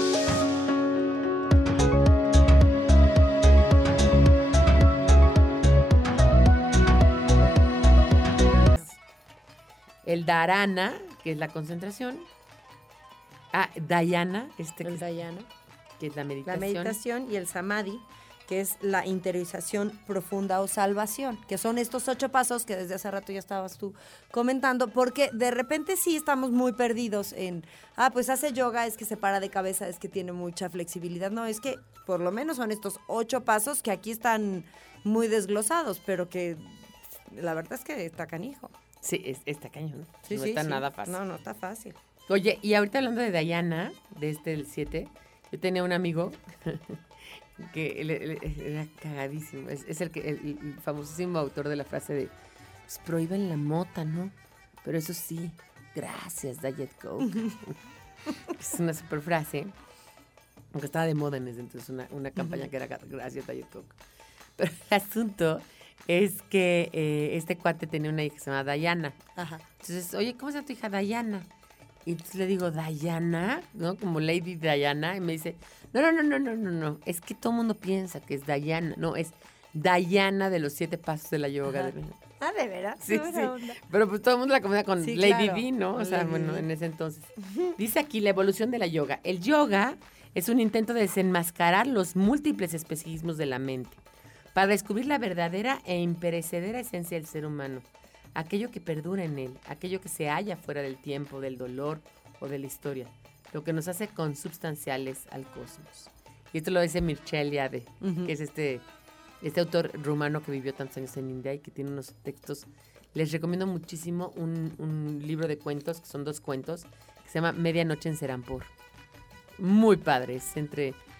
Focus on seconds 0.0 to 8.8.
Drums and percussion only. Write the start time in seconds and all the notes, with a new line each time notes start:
0.13 shaker
0.28 mid tom
1.51 kick
1.66 mid tom
1.79 shaker
2.06 kick
2.33 shaker
2.48 mid tom
2.61 kick
2.89 shaker
3.16 kick
3.43 shaker
3.71 kick
3.85 mid tom
3.99 shaker
4.26 kick
4.54 shaker
4.67 mid tom
4.81 kick
5.08 shaker
5.36 kick
5.63 shaker
5.91 kick
6.05 mid tom
6.18 shaker
6.46 kick
6.73 shaker
6.87 mid tom
7.01 kick
7.28 shaker
7.56 kick
7.83 shaker
8.11 kick
8.25 mid tom
8.39 shaker
8.66 kick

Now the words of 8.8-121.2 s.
no. El dharana, que es la concentración. Ah, dhyana, este que, El es- dhyana. que es la La meditación. meditación y el samadhi, que es la interiorización profunda o salvación, que son estos ocho pasos que desde hace rato ya estabas tú comentando, porque de repente sí estamos muy perdidos en, ah, pues hace yoga, es que se para de cabeza, es que tiene mucha flexibilidad. No, es que por lo menos son estos ocho pasos que aquí están muy desglosados, pero que la verdad es que está canijo. Sí, es, está cañón. no Sí, sí, está sí. nada fácil. No, no está fácil. Oye, y ahorita hablando de Dayana, de este del 7, yo tenía un amigo que él- él- él era cagadísimo. Es, es el, que, el, el famosísimo autor de la frase de pues, prohíben la mota, ¿no? Pero eso sí, gracias, Diet Coke. es una super frase. Aunque estaba de moda en ese entonces, una, una campaña que era gracias, Diet Coke. Pero el asunto es que eh, este cuate tenía una hija que se llama Dayana. Ajá. Entonces, oye, ¿cómo se llama tu hija? Dayana. Y entonces le digo, Dayana, ¿no? Como Lady Diana. Y me dice, no, no, no, no, no, no, no. Es que todo el mundo piensa que es Dayana. No, es Dayana de los siete pasos de la yoga. De- Ah, de veras. Sí, sí. onda. Pero pues todo el mundo la confundía con Sí, Lady claro, D, ¿no? O sea, Lady bueno, en ese entonces. Dice aquí la evolución de la yoga. El yoga es un intento de desenmascarar los múltiples espejismos de la mente, para descubrir la verdadera e imperecedera esencia del ser humano, aquello que perdura en él, aquello que se halla fuera del tiempo, del dolor o de la historia, lo que nos hace consubstanciales al cosmos. Y esto lo dice Mircea Eliade, que es este, este autor rumano que vivió tantos años en India y que tiene unos textos. Les recomiendo muchísimo un, un libro de cuentos, que son dos cuentos, que se llama Medianoche en Serampur. Muy padres, entre,